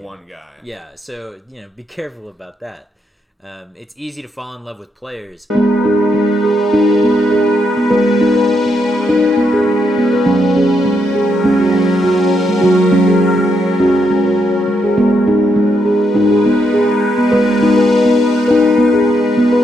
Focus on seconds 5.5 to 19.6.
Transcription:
<<
  \new Staff \with { instrumentName = "Ambient pad" } { \time 4/4 \key gis \minor \tempo 4 = 102 << { <gis b'>1~ | <gis b'>1 | <fis ais'>1~ | <fis ais'>1 |
<gis b'>1~ | <gis b'>1 | } \\ { dis'1 | cis'1~ | cis'1~ | cis'1 |
dis'1~ | dis'1 | } >> }
  \new Staff \with { instrumentName = "Steel tongue drum" } { \time 4/4 \key gis \minor << { b8 gis'8 gis8 gis'8 gis16 gis'16 b8 gis'8 r16 b16 | b'8 b16 b'8 b8 r16 b'8 b16 gis'8 r16 b16 b'16 | cis'8 gis'8 gis8 gis'8 gis16 fis'16 gis8 fis'8 r16 gis16 | fis'8 gis16 gis'8 gis8 r16 fis'8 gis16 fis'8 r16 gis16 gis'16 |
b8 gis'8 gis8 gis'8 gis16 gis'16 b8 gis'8 r16 b16 | b'8 b16 b'8 b8 r16 b'8 b16 gis'8 r16 b16 b'16 | } \\ { gis8 dis'4. dis'2 | gis8 dis'4. dis'2 | fis8 cis'4. cis'2 | fis8 cis'4. cis'2 |
gis8 dis'4. dis'2 | gis8 dis'4. dis'2 | } >> }
>>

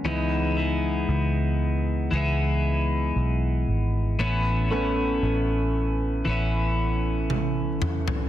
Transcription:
<<
  \new Staff \with { instrumentName = "Clean electric guitar" } { \time 4/4 \key cis \minor \tempo 4 = 58 <cis e gis b e'>8 <gis b e'>4. <e gis b e'>2 | <a, e b cis' e'>8 <b cis' e'>4. <e b cis' e'>2 | }
  \new Staff \with { instrumentName = "Grand piano" } { \time 4/4 \key cis \minor <e b dis'>1 | r8 <a b cis'>2.~ <a b cis'>8 | }
  \new Staff \with { instrumentName = "Fingered electric bass" } { \clef bass \time 4/4 \key cis \minor cis,4 cis,4 cis,4 b,,8 gis,,8 | a,,4 a,,4 a,,4. r8 | }
  \new DrumStaff \with { instrumentName = "Drums" } \drummode { \time 4/4 r4 r4 r4 r4 | r4 r4 r4 tommh8 toml16 tomfh16 | }
>>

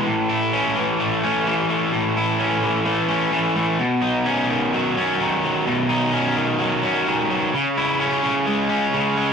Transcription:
\new Staff \with { instrumentName = "Overdriven electric guitar" } { \clef bass \time 4/4 \key b \mixolydian \tempo 4 = 129 a,8 e'8 cis'8 e8 a8 cis'8 e8 a8 | a,8 e'8 cis'8 e8 a8 cis'8 e8 a8 | b,8 dis'8 cis'8 dis8 fis8 cis'8 dis8 fis8 | b,8 dis'8 cis'8 dis8 fis8 cis'8 dis8 fis8 |
cis8 e'8 cis'8 cis8 gis8 cis'8 cis8 gis8 | }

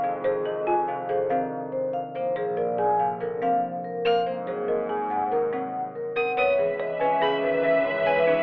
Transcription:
<<
  \new Staff \with { instrumentName = "Violin" } { \time 5/4 \key aes \lydian \tempo 4 = 142 r1 r4 | r1 r8 f'''8 | r1 r8 ees'''8 | \key cis \minor dis'''8 r4. b''8 r4. gis''8 r8 | }
  \new Staff \with { instrumentName = "Vibraphone" } { \time 5/4 \key aes \lydian r8 aes'8 ees''8 aes''8 f''8 c''8 f''8 r8 c''8 f''8 | c''8 aes'8 d''8 aes''8 f''8 bes'8 f''8 r8 bes'8 f''8 | c''8 aes'8 ees''8 aes''8 ges''8 bes'8 ges''8 r8 bes'8 ges''8 | \key cis \minor cis''8 gis'8 dis''8 gis''8 e''8 b'8 e''8 cis''8 b'8 e''8 | }
  \new Staff \with { instrumentName = "String section" } { \time 5/4 \key aes \lydian r1 r4 | r1 r4 | r1 r4 | \key cis \minor <b' e''>1~ <b' e''>4 | }
  \new Staff \with { instrumentName = "Marimba" } { \time 5/4 \key aes \lydian r8 c''8 aes'8 f'8 r8 aes'8 c'8 r4. | r8 c''8 bes'8 aes'8 r8 bes'8 c'8 r4 bes'8 | r8 c''8 bes'8 aes'8 r8 bes'8 c'8 r4 bes'8 | \key cis \minor b'8 r8 cis''8 b'8 gis'8 r8 b'8 cis'8 r8 dis'8 | }
  \new Staff \with { instrumentName = "Harp" } { \clef bass \time 5/4 \key aes \lydian <c d ees f aes>8 ees4. c8 d8 ees2 | bes8 f4. c8 d8 f4. c'8 | bes8 ges4. c8 ees8 ges4. c'8 | \key cis \minor b8 e4 cis'8 cis8 dis8 e4 e8 cis'8 | }
  \new Staff \with { instrumentName = "Double bass section" } { \clef bass \time 5/4 \key aes \lydian f,1~ f,4 | bes,,1~ bes,,4 | aes,1~ aes,4 | \key cis \minor cis,1~ cis,4 | }
>>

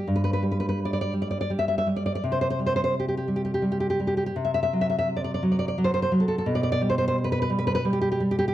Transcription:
\new Staff \with { instrumentName = "Nylon-string guitar" } { \time 3/4 \key g \major \tempo 4 = 85 << { r32 b'32 b'32 b'32 r32 b'32 b'32 b'32 r32 d''32 d''32 d''32 r32 d''32 d''32 d''32 r32 e''32 e''32 e''32 r32 d''32 d''32 d''32 | r32 c''32 c''32 c''32 r32 c''32 c''32 c''32 r32 g'32 g'32 g'32 r32 g'32 g'32 g'32 r32 g'32 g'32 g'32 r32 g'32 g'32 g'32 | r32 e''32 e''32 e''32 r32 e''32 e''32 e''32 r32 d''32 d''32 d''32 r32 d''32 d''32 d''32 r32 c''32 c''32 c''32 r32 a'32 a'32 a'32 | r32 d''32 d''32 d''32 r32 c''32 c''32 c''32 r32 b'32 b'32 b'32 r32 b'32 b'32 b'32 r32 g'32 g'32 g'32 r32 g'32 g'32 g'32 | } \\ { g,8 g4 g8 g8 g8 | c8 g4 g8 g8 g8 | c8 fis4 fis8 fis8 fis8 | b,8 g4 g8 g8 g8 | } >> }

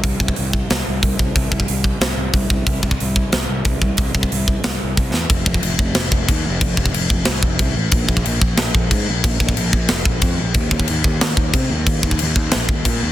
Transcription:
<<
  \new Staff \with { instrumentName = "Picked electric bass" } { \clef bass \time 4/4 \key bes \mixolydian \tempo 4 = 183 c,8 c,8 c,4 c,8 c,8 c,8 c,8 | c,8 c,8 c,4 c,8 c,8 c,8 c,8 | c,8 c,8 c,4 c,8 c,8 c,8 c,8 | c,8 c,8 c,4 c,8 c,8 c,8 e,8 |
f,,8 f,,8 f,,8 f,,8 f,,8 f,,8 ees,8 f,,8 | f,,8 f,,8 f,,8 f,,8 c,8 f,,8 c,8 a,,8 | bes,,8 bes,,8 bes,,8 bes,,8 bes,,8 bes,,8 aes,8 bes,,8 | bes,,8 bes,,8 bes,,8 bes,,8 f,,8 bes,,8 f,8 bes,,8 |
ees,8 ees,8 ees,8 ees,8 ees,8 ees,8 c8 ees,8 | ees,8 ees,8 ees,8 ees,8 bes,,8 ees,8 bes,8 ees,8 | }
  \new DrumStaff \with { instrumentName = "Drums" } \drummode { \time 4/4 <hho bd>8 bd16 bd16 hho8 bd8 <hho sn>4 <hho bd>8 bd8 | <hho bd>8 bd16 bd16 hho8 bd8 <hho sn>4 <hho bd>8 bd8 | <hho bd>8 bd16 bd16 hho8 bd8 <hho sn>4 <hho bd>8 bd8 | <hho bd>8 bd16 bd16 hho8 bd8 <hho sn>4 <hho bd>8 sn8 |
<cymc bd>8 bd16 bd16 cymc8 bd8 <cymc sn>8 bd8 <cymc bd>4 | <cymc bd>8 bd16 bd16 cymc8 bd8 <cymc sn>8 bd8 <cymc bd>4 | <cymc bd>8 bd16 bd16 cymc8 bd8 <cymc sn>8 bd8 <cymc bd>4 | <cymc bd>8 bd16 bd16 cymc8 bd8 <cymc sn>8 bd8 <cymc bd>4 |
<cymc bd>8 bd16 bd16 cymc8 bd8 <cymc sn>8 bd8 <cymc bd>4 | <cymc bd>8 bd16 bd16 cymc8 bd8 <cymc sn>8 bd8 <cymc bd>4 | }
>>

